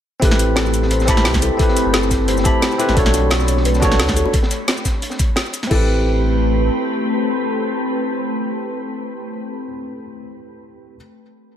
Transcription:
0.20 sub bass A1, ambient pad A3 C4 G4 B5, tine electric piano C4 E4 G4, felt piano A4, kick, closed hi-hat
0.25 tine electric piano B4
0.31 snare
0.39 closed hi-hat, shaker
0.56 felt piano A4, snare, closed hi-hat
0.66 snare, shaker
0.74 closed hi-hat, shaker
0.82 snare
0.91 felt piano C5, closed hi-hat
1.00 snare, shaker
1.05 tine electric piano C4 E4 G4, felt piano A5, kick, snare, closed hi-hat, shaker
1.11 tine electric piano B5
1.17 snare
1.25 sub bass C2, snare, closed hi-hat, open hi-hat
1.34 kick, snare, shaker
1.42 felt piano A4, closed hi-hat, shaker
1.57 tine electric piano C4 E4 G4, felt piano A4, kick, closed hi-hat
1.62 tine electric piano B4
1.69 snare
1.77 closed hi-hat, shaker
1.86 sub bass G1
1.94 felt piano A4, snare, closed hi-hat
2.03 shaker
2.10 kick, snare, closed hi-hat, open hi-hat, shaker
2.28 felt piano C5, closed hi-hat
2.37 snare, shaker
2.44 tine electric piano C4 E4 G4 B5, felt piano A5, kick, closed hi-hat, shaker
2.62 snare, closed hi-hat
2.72 shaker
2.78 tine electric piano C4 E4 G4 B4, felt piano A4, closed hi-hat, shaker
2.89 sub bass A1, snare, closed hi-hat
2.94 sub bass B1, tine electric piano D4 F#4 A4, ambient pad D4 C#5, felt piano A4, kick, closed hi-hat
2.99 tine electric piano C#5
3.06 snare
3.14 closed hi-hat, high bongo, shaker
3.31 felt piano A4, snare, closed hi-hat
3.40 snare, shaker
3.48 closed hi-hat, shaker
3.57 snare
3.65 felt piano B4, closed hi-hat
3.74 snare, shaker
3.80 tine electric piano D4 F#4 A4, felt piano A5, kick, snare, closed hi-hat, high bongo, shaker
3.85 tine electric piano C#5
3.92 snare
3.99 sub bass D2, snare, closed hi-hat, open hi-hat
4.09 kick, snare, shaker
4.16 felt piano A4, closed hi-hat, shaker
4.26 high bongo
4.33 kick, closed hi-hat
4.43 snare
4.51 closed hi-hat, shaker
4.68 snare, closed hi-hat
4.77 shaker
4.85 kick, snare, closed hi-hat, open hi-hat, shaker
5.02 closed hi-hat
5.10 snare, shaker
5.19 kick, closed hi-hat, shaker
5.36 snare, closed hi-hat
5.46 shaker
5.53 closed hi-hat, shaker
5.63 snare, closed hi-hat
5.67 sub bass A1, ambient pad A3 C4 G4 B4, tine electric piano C4 E4, felt piano A4, kick, crash
5.72 tine electric piano G4 B4

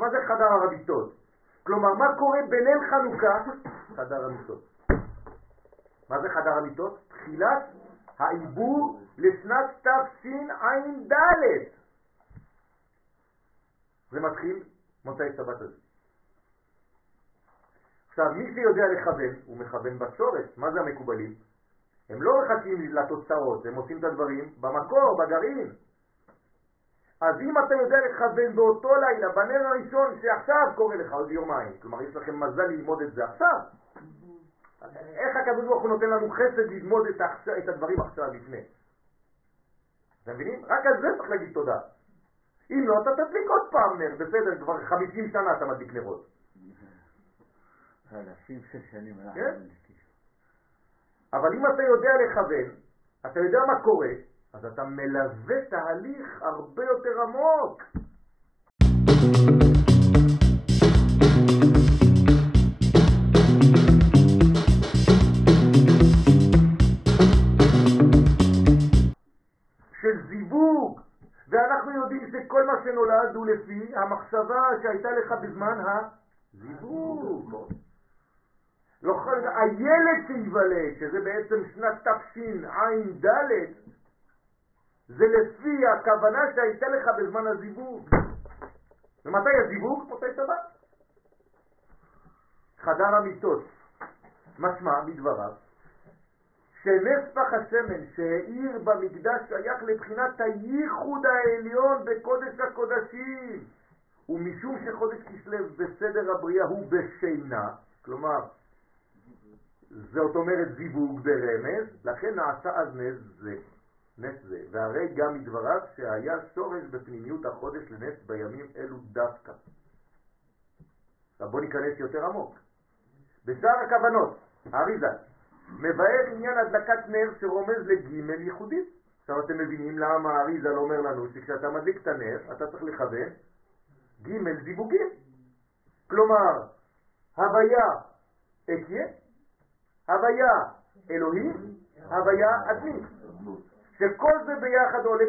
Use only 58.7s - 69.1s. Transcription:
58.81 fingered electric bass B1, kick, closed hi-hat
59.08 clean electric guitar D3, snare, closed hi-hat
59.21 fingered electric bass B2, closed hi-hat
59.34 clean electric guitar B2, closed hi-hat
59.48 clean electric guitar D3
59.61 clean electric guitar D3, kick, closed hi-hat
59.74 muted fingered electric bass stroke, kick, closed hi-hat
59.88 fingered electric bass F#2, clean electric guitar B2, closed hi-hat
60.01 closed hi-hat
60.15 clean electric guitar D3, kick, closed hi-hat
60.28 closed hi-hat
60.41 fingered electric bass B1, kick, closed hi-hat
60.68 fingered electric bass B1, open hi-hat
60.82 fingered electric bass B1, clean electric guitar E3, snare, closed hi-hat
60.95 fingered electric bass B1, kick, closed hi-hat
61.08 closed hi-hat
61.21 clean electric guitar D3, snare, closed hi-hat
61.35 fingered electric bass B2
61.48 clean electric guitar B2, closed hi-hat
61.62 clean electric guitar D3, closed hi-hat
61.74 clean electric guitar D3, kick, open hi-hat
61.88 muted fingered electric bass stroke, kick
62.01 fingered electric bass F#2, clean electric guitar B2, closed hi-hat
62.16 closed hi-hat
62.28 clean electric guitar D3, kick, snare, closed hi-hat
62.55 fingered electric bass B1, kick, closed hi-hat
62.81 fingered electric bass B1, closed hi-hat
62.94 fingered electric bass B1, clean electric guitar E3, snare, closed hi-hat
63.08 fingered electric bass B1, kick, closed hi-hat
63.34 clean electric guitar E3, snare, closed hi-hat
63.48 fingered electric bass B2, closed hi-hat
63.61 clean electric guitar C#3, closed hi-hat
63.74 clean electric guitar E3, snare
63.88 clean electric guitar E3, kick, closed hi-hat
64.01 kick, closed hi-hat
64.14 fingered electric bass G2, clean electric guitar C#3, closed hi-hat
64.28 closed hi-hat
64.41 clean electric guitar E3, kick, closed hi-hat
64.54 snare, closed hi-hat
64.67 fingered electric bass B1, kick, closed hi-hat
64.81 snare
64.94 fingered electric bass B1, open hi-hat
65.08 fingered electric bass B1, clean electric guitar F#3, snare
65.21 fingered electric bass B1, kick, closed hi-hat
65.34 closed hi-hat
65.47 clean electric guitar E3, snare, closed hi-hat
65.61 fingered electric bass B2
65.73 clean electric guitar C#3, closed hi-hat
65.87 clean electric guitar E3, snare, closed hi-hat
66.00 clean electric guitar E3, kick, open hi-hat
66.14 kick
66.27 fingered electric bass G2, clean electric guitar C#3, closed hi-hat
66.40 closed hi-hat
66.52 clean electric guitar E3, kick, closed hi-hat
66.80 fingered electric bass B1, kick, closed hi-hat
67.06 fingered electric bass B1, snare, closed hi-hat
67.19 fingered electric bass B1, clean electric guitar F#3, snare, closed hi-hat
67.33 fingered electric bass B1, kick, closed hi-hat
67.59 clean electric guitar D3, snare, closed hi-hat
67.73 fingered electric bass B2, snare, closed hi-hat
67.86 clean electric guitar B2, closed hi-hat
68.00 clean electric guitar D3
68.13 clean electric guitar D3, kick, closed hi-hat
68.26 muted fingered electric bass stroke, kick, closed hi-hat
68.39 fingered electric bass F#2, muted clean electric guitar stroke, closed hi-hat
68.53 closed hi-hat
68.66 clean electric guitar D3, kick, closed hi-hat
68.80 closed hi-hat
68.93 fingered electric bass B1, kick, closed hi-hat

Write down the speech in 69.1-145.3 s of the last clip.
של זיווג, ואנחנו יודעים שכל מה שנולד הוא לפי המחשבה שהייתה לך בזמן הזיווג. לא חייב, הילד שיוולד, שזה בעצם שנת תשע"ד, זה לפי הכוונה שהייתה לך בזמן הזיווג. ומתי הזיווג? מתי טבעת. חדר המיטות, משמע מדבריו, שנס פח השמן שהאיר במקדש שייך לבחינת הייחוד העליון בקודש הקודשים. ומשום שחודש כסלו בסדר הבריאה הוא בשינה, כלומר, זאת אומרת זיווג ברמז, לכן נעשה אז נס זה. נס זה, והרי גם מדבריו שהיה שורש בפנימיות החודש לנס בימים אלו דווקא. עכשיו בוא ניכנס יותר עמוק. בשאר הכוונות, האריזה, מבאר עניין הדלקת נר שרומז לגימל ייחודית. עכשיו אתם מבינים למה האריזה לא אומר לנו שכשאתה מדליק את הנר, אתה צריך לכוון גימל זיווגים. כלומר, הוויה אקיה, הוויה אלוהים, הוויה אדמית. שכל זה ביחד עולה